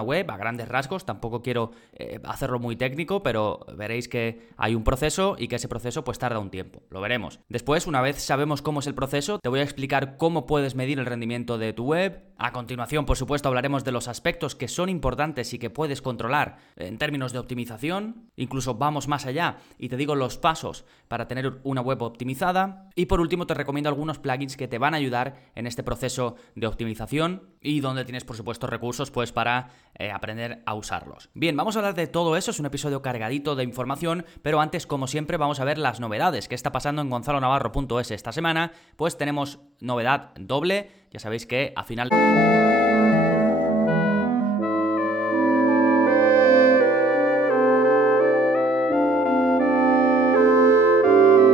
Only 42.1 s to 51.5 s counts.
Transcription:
42.10 42.36 F2 medium
42.10 43.57 A3 medium
42.10 43.57 A4 medium
42.10 42.33 A5 loud
42.16 42.34 D4 medium
42.35 44.27 E2 medium
42.35 42.54 E3 medium
42.35 43.14 F5 loud
42.53 42.74 A3 medium
42.72 42.92 C4 medium
42.91 43.13 A3 medium
43.12 43.32 E3 medium
43.12 44.24 E5 medium
43.31 43.50 A3 medium
43.48 43.69 C4 medium
43.68 43.86 A3 medium
43.86 44.06 E3 medium
43.86 44.24 G#3 medium
43.86 44.25 B4 medium
44.05 44.23 G#3 medium
44.22 44.42 B3 medium
44.41 44.59 G#3 medium
44.59 46.75 A2 medium
44.59 45.27 E4 medium
44.59 44.99 E5 medium
44.59 45.35 C6 medium
44.98 47.52 D5 medium
45.31 46.07 C4 medium
45.31 46.09 E4 medium
45.31 45.70 B5 medium
45.68 46.08 A5 medium
46.05 46.45 D4 medium
46.05 46.82 C5 loud
46.05 46.46 G5 medium
46.43 46.79 C4 medium
46.43 46.78 F5 medium
46.79 48.87 C3 medium
46.79 47.15 E4 medium
46.79 47.51 B4 medium
46.79 48.87 G5 medium
47.14 47.51 D4 medium
47.49 47.87 C4 medium
47.49 48.55 A4 medium
47.49 47.84 C5 medium
47.85 48.19 D4 medium
47.85 48.22 C5 medium
48.20 48.92 E4 medium
48.20 48.57 D5 medium
48.55 48.94 E5 medium
48.90 51.00 F2 medium
48.90 49.26 D4 medium
48.90 49.25 F5 medium
48.90 49.60 A5 medium
49.25 49.60 C4 medium
49.25 49.59 F5 medium
49.58 50.36 C4 medium
49.58 50.37 D4 medium
49.58 50.37 D5 medium
49.58 50.38 A5 medium
50.35 50.72 C4 medium
50.35 51.02 A4 loud
50.35 51.03 C5 medium
50.35 51.05 C6 medium
50.71 51.04 F4 medium
51.03 51.54 A2 medium
51.03 51.38 D4 medium
51.03 51.54 G4 medium
51.03 51.39 F5 medium
51.03 51.47 C6 medium
51.36 51.54 C4 medium
51.36 51.54 E5 medium

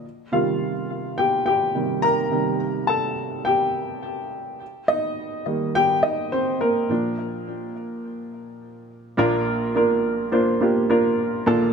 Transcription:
0.32 0.70 C3 soft
0.32 0.70 D#3 soft
0.32 0.71 G3 medium
0.32 1.15 F4 medium
0.32 1.21 F5 medium
1.18 1.45 G4 medium
1.18 1.44 G5 medium
1.46 2.00 G4 medium
1.46 2.05 G5 medium
1.75 2.01 C3 soft
1.75 2.01 D#3 soft
1.75 2.01 G3 medium
2.02 2.57 A#4 medium
2.02 2.56 A#5 loud
2.32 4.57 C3 medium
2.32 4.57 D#3 medium
2.32 4.57 G3 medium
2.87 3.43 A4 medium
2.87 3.47 A5 medium
3.45 4.29 G4 medium
3.45 4.28 G5 medium
4.88 5.72 D#4 medium
4.88 5.71 D#5 loud
5.46 6.28 D#3 soft
5.46 6.29 G3 soft
5.46 6.29 A#3 medium
5.75 6.02 G4 medium
5.75 6.05 G5 loud
6.03 6.30 D#4 medium
6.03 6.33 D#5 medium
6.32 6.59 C4 medium
6.32 6.62 C5 medium
6.61 7.72 A#3 medium
6.61 7.71 A#4 medium
6.89 9.14 A#2 medium
6.89 9.15 F3 medium
6.89 9.15 D4 medium
9.17 11.43 A#1 medium
9.17 11.43 A#2 medium
9.17 9.68 A#3 medium
9.17 9.68 D4 medium
9.17 9.69 F4 medium
9.17 9.69 A#4 loud
9.75 10.26 A#3 medium
9.75 10.26 D4 medium
9.75 10.26 F4 medium
9.75 10.27 A#4 medium
10.32 10.57 A#3 medium
10.32 10.58 D4 medium
10.32 10.58 F4 medium
10.32 10.58 C5 medium
10.61 10.86 A#3 medium
10.61 10.86 D4 medium
10.61 10.87 F4 medium
10.61 10.87 G4 medium
10.89 11.40 A#3 medium
10.89 11.40 D4 medium
10.89 11.40 F4 medium
10.89 11.41 A#4 medium
11.46 11.73 A#1 medium
11.46 11.73 A#2 medium
11.46 11.73 A#3 loud
11.46 11.73 D4 medium
11.46 11.73 F4 medium
11.46 11.73 A4 loud

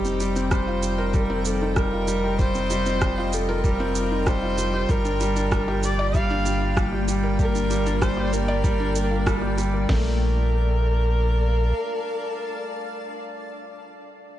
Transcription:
0.00 4.86 F1 medium
0.00 0.97 D#4 medium
0.00 0.48 G4 medium
0.00 1.89 C5 medium
0.00 9.89 G5 medium
0.05 0.14 C4 medium
0.05 shaker soft
0.17 0.35 G3 loud
0.17 9.89 F4 medium
0.17 shaker medium
0.36 0.51 C4 loud
0.36 4.89 D#5 medium
0.36 shaker soft
0.51 0.67 G3 loud
0.51 1.16 C5 medium
0.51 kick loud
0.51 cross-stick medium
0.51 shaker soft
0.67 0.82 F4 medium
0.83 0.92 G3 medium
0.83 shaker medium
0.98 1.13 A#4 loud
1.14 1.29 G3 loud
1.14 1.47 A#4 medium
1.14 kick loud
1.14 shaker soft
1.30 1.39 C4 loud
1.45 1.60 G3 medium
1.45 1.79 A4 medium
1.45 shaker medium
1.62 1.76 D#4 medium
1.76 1.92 G3 medium
1.76 2.39 A#4 loud
1.76 kick loud
1.76 cross-stick medium
1.76 shaker soft
1.93 2.01 F4 medium
2.08 2.23 G3 loud
2.08 shaker medium
2.24 2.33 G4 medium
2.39 2.54 G3 loud
2.39 3.35 C5 loud
2.39 kick loud
2.39 shaker soft
2.55 2.64 C4 medium
2.55 shaker soft
2.70 2.85 G3 loud
2.70 shaker medium
2.86 3.01 C4 loud
2.86 shaker soft
3.02 3.17 G3 loud
3.02 kick loud
3.02 cross-stick medium
3.02 shaker soft
3.18 3.32 F4 loud
3.33 3.42 G3 medium
3.33 3.65 A4 medium
3.33 shaker medium
3.49 3.64 A#4 loud
3.64 3.79 G3 loud
3.64 4.29 A#4 loud
3.64 kick loud
3.64 shaker soft
3.80 3.89 C4 loud
3.95 4.10 G3 medium
3.95 shaker medium
4.11 4.26 D#4 medium
4.26 4.41 G3 loud
4.26 4.92 C5 loud
4.26 kick loud
4.26 cross-stick medium
4.26 shaker soft
4.42 4.51 F4 medium
4.58 4.73 G3 loud
4.58 shaker medium
4.74 4.83 G4 medium
4.89 9.86 G1 medium
4.89 5.04 G3 loud
4.89 9.89 A#3 medium
4.89 5.86 A#4 loud
4.89 kick loud
4.89 shaker soft
5.05 5.14 D4 medium
5.05 shaker soft
5.20 5.35 G3 loud
5.20 shaker medium
5.36 5.51 D4 loud
5.36 shaker soft
5.45 9.89 D5 medium
5.52 5.67 G3 loud
5.52 kick loud
5.52 cross-stick loud
5.52 shaker soft
5.68 5.82 G4 loud
5.83 5.92 G3 medium
5.83 6.17 D5 loud
5.83 shaker medium
5.99 6.14 D5 loud
6.14 6.29 G3 loud
6.14 6.77 F5 loud
6.14 kick loud
6.14 shaker soft
6.30 6.39 D4 loud
6.46 6.60 G3 medium
6.46 shaker medium
6.61 6.76 F4 medium
6.76 6.91 G3 loud
6.76 kick loud
6.76 cross-stick loud
6.76 shaker soft
6.92 7.01 G4 medium
7.08 7.23 G3 loud
7.08 shaker medium
7.23 7.32 A#4 medium
7.39 7.54 G3 loud
7.39 8.04 A#4 loud
7.39 kick loud
7.39 shaker soft
7.55 7.64 D4 medium
7.55 shaker soft
7.70 7.85 G3 loud
7.70 shaker medium
7.86 8.01 D4 loud
7.86 shaker soft
8.01 8.16 G3 loud
8.01 8.35 C5 loud
8.01 kick loud
8.01 cross-stick loud
8.01 shaker soft
8.17 8.32 G4 loud
8.33 8.42 G3 medium
8.33 9.58 A#4 loud
8.33 shaker medium
8.48 8.63 D5 loud
8.64 8.79 G3 loud
8.64 kick loud
8.64 shaker soft
8.80 8.89 D4 loud
8.95 9.10 G3 medium
8.95 shaker medium
9.11 9.26 F4 medium
9.26 9.41 G3 loud
9.26 kick loud
9.26 cross-stick loud
9.26 shaker soft
9.42 9.51 G4 medium
9.58 9.73 G3 loud
9.58 shaker medium
9.73 9.82 A#4 medium
9.89 11.73 A#1 loud
9.89 10.18 A3 medium
9.89 13.15 A#4 loud
9.89 kick loud
9.89 snare loud
9.89 open hi-hat medium
9.99 13.15 A5 medium
10.08 13.15 D5 medium
10.17 13.15 F5 medium

